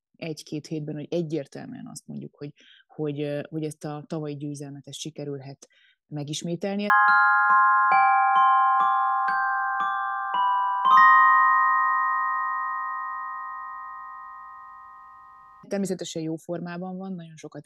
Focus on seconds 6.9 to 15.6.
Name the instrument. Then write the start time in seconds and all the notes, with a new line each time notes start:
glockenspiel
Already playing: G#5 C6 F6 G#6
7.08 F6
7.50 C6
7.92 G5
8.36 C6
8.80 D6
9.28 G6
9.80 D6
10.34 B5
10.85 C6
10.91 C6 D#6
10.97 A#6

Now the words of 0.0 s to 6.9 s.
egy-két hétben, hogy egyértelműen azt mondjuk, hogy, hogy, hogy ezt a tavalyi győzelmet ezt sikerülhet megismételnie.